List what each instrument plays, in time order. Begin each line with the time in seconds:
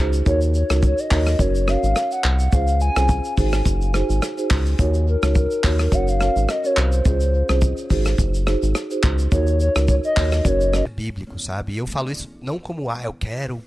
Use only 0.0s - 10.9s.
Already playing: analog synth bass C#2, marimba D#4 F#4
0.00 marimba G#4 C5
0.13 shaker
0.26 analog synth bass D#2, marimba D#4 F#4 A#4 C#5, soft synth lead C#5, kick, shaker
0.41 shaker
0.54 soft synth lead C#5, shaker
0.70 analog synth bass C#2, marimba D#4 F#4 A#4 C#5, cross-stick, shaker
0.82 soft synth lead C#5, kick, shaker
0.98 soft synth lead D#5, shaker
1.11 analog synth bass D#2, marimba D#4 F#4 A#4 C#5, kick, clap, open hi-hat, shaker
1.26 cross-stick, shaker
1.39 analog synth bass F#1, marimba C#4 F#4 A#4 C#5, soft synth lead C#5, kick, hi-hat pedal, shaker
1.55 shaker
1.67 marimba C#4 F#4 A#4 C#5, soft synth lead F5, cross-stick, shaker
1.83 analog synth bass G#1, shaker
1.96 cross-stick, shaker
2.11 soft synth lead F#5, shaker
2.24 analog synth bass C2, clap
2.39 shaker
2.52 analog synth bass C#2, marimba C#4 F4 G#4 C5, soft synth lead F5, kick, shaker
2.67 shaker
2.81 soft synth lead G#5, shaker
2.96 analog synth bass C2, marimba C#4 F4 G#4 C5, cross-stick, shaker
3.09 kick, shaker
3.24 shaker
3.37 analog synth bass G#1, marimba D#4 F#4 G#4 C5, kick, open hi-hat, shaker
3.52 cross-stick, shaker
3.65 analog synth bass F#1, kick, hi-hat pedal, shaker
3.81 shaker
3.94 marimba D#4 F#4 G#4 C5, cross-stick, shaker
4.09 analog synth bass G#1, shaker
4.22 cross-stick, shaker
4.37 marimba D#4 F#4 G#4 C5, shaker
4.50 analog synth bass C#2, kick, clap, open hi-hat, shaker
4.66 shaker
4.79 analog synth bass D#2, marimba D#4 F#4 A#4 C#5, kick, hi-hat pedal, shaker
4.94 shaker
5.08 soft synth lead A#4
5.22 analog synth bass C#2, marimba D#4 F#4 A#4 C#5, cross-stick, shaker
5.35 kick, shaker
5.51 shaker
5.63 analog synth bass D#2, marimba D#4 F#4 A#4 C#5, kick, clap, open hi-hat, shaker
5.79 cross-stick, shaker
5.92 analog synth bass F#1, marimba C#4 F#4 A#4 C#5, soft synth lead F#5, kick, hi-hat pedal, shaker
6.08 soft synth lead F5, shaker
6.20 marimba C#4 F#4 A#4 C#5, cross-stick, shaker
6.36 analog synth bass G#1, shaker
6.49 soft synth lead D#5, cross-stick, shaker
6.64 marimba C#4 F#4 A#4 C#5, soft synth lead C#5, shaker
6.77 analog synth bass C2, soft synth lead C5, clap, shaker
6.92 shaker
7.05 analog synth bass C#2, marimba C#4 F4 G#4 C5, kick, shaker
7.20 shaker
7.49 analog synth bass C2, marimba C#4 F4 G#4 C5, cross-stick, shaker
7.62 kick, shaker
7.77 shaker
7.90 analog synth bass G#1, marimba D#4 F#4 G#4 C5, kick, open hi-hat, shaker
8.05 cross-stick, shaker
8.18 analog synth bass F#1, kick, hi-hat pedal, shaker
8.34 shaker
8.47 marimba D#4 F#4 G#4 C5, cross-stick, shaker
8.62 analog synth bass G#1, shaker
8.75 cross-stick, shaker
8.90 marimba D#4 F#4 G#4 C5, shaker
9.03 analog synth bass C#2, kick, clap, shaker
9.19 shaker
9.32 analog synth bass D#2, marimba D#4 F#4 A#4 C#5, soft synth lead C#5, kick, shaker
9.47 shaker
9.60 soft synth lead C#5, shaker
9.75 analog synth bass C#2, marimba D#4 F#4 A#4 C#5, cross-stick, shaker
9.88 soft synth lead C#5, kick, shaker
10.04 soft synth lead D#5, shaker
10.16 analog synth bass D#2, marimba D#4 F#4 A#4 C#5, kick, clap, open hi-hat, shaker
10.32 cross-stick, shaker
10.45 analog synth bass F#1, marimba C#4 F#4 A#4 C#5, soft synth lead C#5, kick, hi-hat pedal, shaker
10.61 shaker
10.73 marimba C#4 F#4 A#4 C#5, soft synth lead D#5, cross-stick, shaker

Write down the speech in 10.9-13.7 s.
é bíblico, sabe? E eu falo isso não como, ah, eu quero